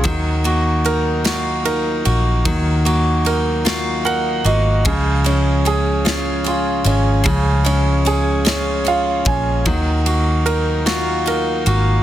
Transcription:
<<
  \new Staff \with { instrumentName = "Grand piano" } { \time 6/8 \key ees \dorian \tempo 4. = 50 ees8 ges'8 bes'8 ges'8 bes'8 ges'8 | ees8 ges'8 bes'8 ges'8 <bes' ges''>8 <ges' ees''>8 | des8 des'8 aes'8 des'8 f'8 des'8 | des8 des'8 aes'8 des'8 <f' f''>8 <des' aes''>8 |
ees8 ges'8 bes'8 ges'8 bes'8 ges'8 | }
  \new Staff \with { instrumentName = "Steel-string acoustic guitar" } { \time 6/8 \key ees \dorian ges8 bes8 ees'8 f'8 ees'8 bes8 | ges8 bes8 ees'8 f'8 ees'8 bes8 | f8 aes8 des'8 f'8 des'8 aes8 | f8 aes8 des'8 f'8 des'8 aes8 |
ges8 bes8 ees'8 f'8 ees'8 bes8 | }
  \new Staff \with { instrumentName = "Fingered electric bass" } { \clef bass \time 6/8 \key ees \dorian ees,2~ ees,8 bes,,8 | ees,2~ ees,8 aes,,8 | des,2~ des,8 aes,,8 | des,2~ des,8 bes,,8 |
ees,2~ ees,8 aes,,8 | }
  \new DrumStaff \with { instrumentName = "Drums" } \drummode { \time 6/8 <bd cymr>8 cymr8 cymr8 <cymr sn>8 cymr8 cymr8 | <bd cymr>8 cymr8 cymr8 <cymr sn>8 cymr8 cymr8 | <bd cymr>8 cymr8 cymr8 <cymr sn>8 cymr8 cymr8 | <bd cymr>8 cymr8 cymr8 <cymr sn>8 cymr8 <bd cymr>8 |
<bd cymr>8 cymr8 cymr8 <cymr sn>8 cymr8 cymr8 | }
>>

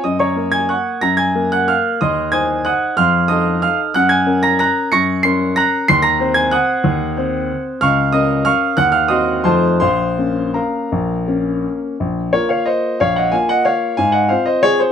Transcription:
\new Staff \with { instrumentName = "Grand piano" } { \time 3/4 \key bes \minor \tempo 4 = 182 << { <ees'' ees'''>8 <des'' bes'' des'''>4 <aes'' aes'''>8 <ges'' des''' ges'''>4 | <bes'' bes'''>8 <aes'' aes'''>4 <ges'' ges'''>8 <f'' f'''>4 | <ees'' c''' ees'''>4 <aes'' ees''' aes'''>4 <ges'' ees''' ges'''>4 | <f'' c''' f'''>4 <ees'' c''' ees'''>4 <f'' f'''>8 r8 |
<ges'' ges'''>8 <aes'' aes'''>4 <bes'' bes'''>8 <bes'' ges''' bes'''>4 | <des''' bes''' des''''>4 <c''' c''''>4 <bes'' ges''' bes'''>4 | <c''' c''''>8 <bes'' bes'''>4 <aes'' aes'''>8 <ges'' ees''' ges'''>4~ | <ges'' ees''' ges'''>2~ <ges'' ees''' ges'''>8 r8 |
<f'' des''' f'''>4 <ees'' ees'''>4 <f'' des''' f'''>4 | <ges'' ges'''>8 <f'' f'''>8 <ees'' c''' ees'''>4 <c'' a'' c'''>4 | <c'' f'' c'''>2 <bes' f'' bes''>4~ | <bes' f'' bes''>2~ <bes' f'' bes''>8 r8 |
r4 <bes' des''>8 <des'' f''>8 <c'' ees''>4 | <des'' f''>8 <ees'' ges''>8 <f'' aes''>8 <ees'' ges''>8 <des'' f''>4 | <f'' aes''>8 <ees'' ges''>8 <c'' f''>8 <c'' ees''>8 <aes' des''>8 <aes' c''>8 | } \\ { ges,4 <bes bes'>2 | ges,4 <bes bes'>2 | ees,4 <ees' c''>2 | f,4 <ees' a'>2 |
ges,4 <des' bes'>2 | ges,4 <des' bes'>2 | ees,4 <c' c''>2 | ees,4 <c' c''>2 |
des,4 <des' bes'>2 | ees,4 <c' ges'>4 <f, f a ees'>4 | bes,,4 <bes des'>2 | bes,,4 <bes des'>2 |
bes,,4 <bes f'>2 | bes,,4 <bes f'>2 | aes,4 <c' f'>2 | } >> }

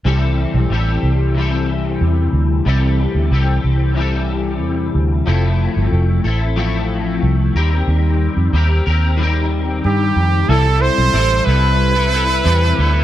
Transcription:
<<
  \new Staff \with { instrumentName = "Trumpet" } { \time 4/4 \key c \major \tempo 4 = 92 r1 | r1 | r1 | r2. g'4 |
a'8 c''4 b'2~ b'8 | }
  \new Staff \with { instrumentName = "Reed electric piano" } { \time 4/4 \key c \major r1 | r1 | r1 | r1 |
<g c' e' a'>1 | }
  \new Staff \with { instrumentName = "Clean electric guitar" } { \time 4/4 \key c \major <c e g c' g' a'>4 <g c' g' a'>4 <c e g c' g' a'>2 | <c e g c' g' a'>4 <g c' g' a'>4 <c e g c' g' a'>2 | <f a c' e' a'>4. <c' e' a'>8 <f a c' e' a'>4. <ees g c' g' bes'>8~ | <ees g c' g' bes'>4 <g c' g' bes'>8 <c' g' bes'>8 <ees g c' g' bes'>2 |
<c e g c' e' a'>16 <g c' e' a'>8. <c e g c' e' a'>8 <g c' e' a'>8. <g c' e' a'>16 <g c' e' a'>8 <c e g c' e' a'>8 <g c' e' a'>16 <g c' e' a'>16 | }
  \new Staff \with { instrumentName = "Fingered electric bass" } { \clef bass \time 4/4 \key c \major c,8. b,,16 a,,8 c,4. e,8 d,8 | c,8. d,16 c,8 c,4. e,8 d,8 | f,,8. g,,16 f,,8 a,,4. c,8 ees,8 | ees,8. f,16 ees,8 ees,4. g,8 f,8 |
c,8. b,,16 a,,8 c,4. e,8 d,8 | }
>>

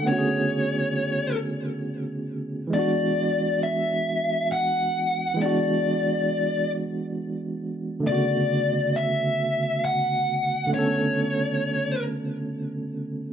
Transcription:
<<
  \new Staff \with { instrumentName = "Lead electric guitar" } { \time 6/8 \key b \dorian \tempo 4. = 45 cis''4. r4. | d''4 e''4 fis''4 | d''4. r4. | d''4 e''4 fis''4 |
cis''4. r4. | }
  \new Staff \with { instrumentName = "Tine electric piano" } { \time 6/8 \key b \dorian <d a b cis' fis' gis'>2. | <e gis b d' fis'>2. | <e gis b d' fis'>2. | <cis d a b fis'>2. |
<d a b cis' a'>2. | }
>>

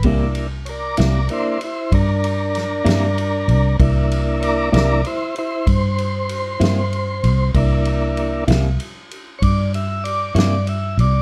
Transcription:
<<
  \new Staff \with { instrumentName = "Tonewheel organ" } { \time 12/8 \key c \major \tempo 4. = 64 << { r4 <bes' cis'' d''>8 <bes' d''>8 c''8 <e' c''>8 <d' bes'>2. | r4 <bes' cis'' d''>8 <bes' d''>8 <e' c''>8 <e' c''>8 c''2. | r2. <cis'' d''>8 e''8 d''8 <cis'' d''>8 e''8 d''8 | } \\ { <bes d' e'>8 r4. <bes d' e'>8 r2. r8 | <bes d' e'>4. <bes d' e'>8 r1 | <bes d' e'>4. r1 r8 | } >> }
  \new Staff \with { instrumentName = "Clean electric guitar" } { \clef bass \time 12/8 \key c \major <c g bes e'>8 r4 <c g bes e'>8 r2 r8 <c g bes e'>8 r4 | r4. <c g bes e'>8 r2 r8 <c g bes e'>8 r4 | r4. <c g bes e'>8 r2 r8 <c g bes e'>8 r4 | }
  \new Staff \with { instrumentName = "Fingered electric bass" } { \clef bass \time 12/8 \key c \major c,4. c,8 r4 g,4. g,4 c,8 | c,4. c,8 r4 g,4. g,4 c,8 | c,4. c,8 r4 g,4. g,4 c,8 | }
  \new DrumStaff \with { instrumentName = "Drums" } \drummode { \time 12/8 <bd cymr>8 cymr8 cymr8 <cymr sn>8 cymr8 cymr8 <bd cymr>8 cymr8 <cymr sn>8 <cymr sn>8 cymr8 cymr8 | <bd cymr>8 cymr8 cymr8 <cymr sn>8 cymr8 cymr8 <bd cymr>8 cymr8 cymr8 <cymr sn>8 cymr8 cymr8 | <bd cymr>8 cymr8 cymr8 <cymr sn>8 cymr8 cymr8 <bd cymr>8 cymr8 cymr8 <cymr sn>8 cymr8 cymr8 | }
>>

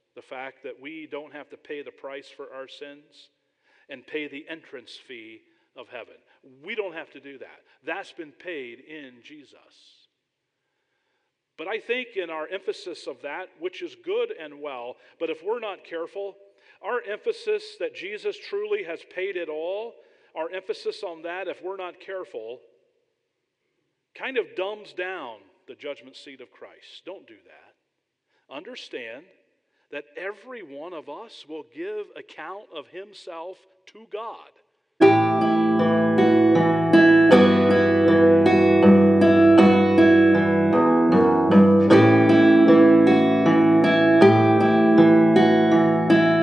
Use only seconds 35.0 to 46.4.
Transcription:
\new Staff \with { instrumentName = "Steel-string acoustic guitar" } { \time 6/8 \key a \mixolydian \tempo 4. = 53 << { g'8 e'4 fis'4 e'8 | <e b e' fis'>8 e'4 fis'4 e'8 | fis'8 e'2~ e'8 | <e cis' e' g'>8 e'4 fis'4 e'8 |
g'8 e'4 fis'4 e'8 | } \\ { <a, e>4 e4 e4 | g,4 e4 g,4 | g,4 e8 e,8 fis,8 g,8 | a,4 e4 e4 |
a,4 e4 e4 | } >> }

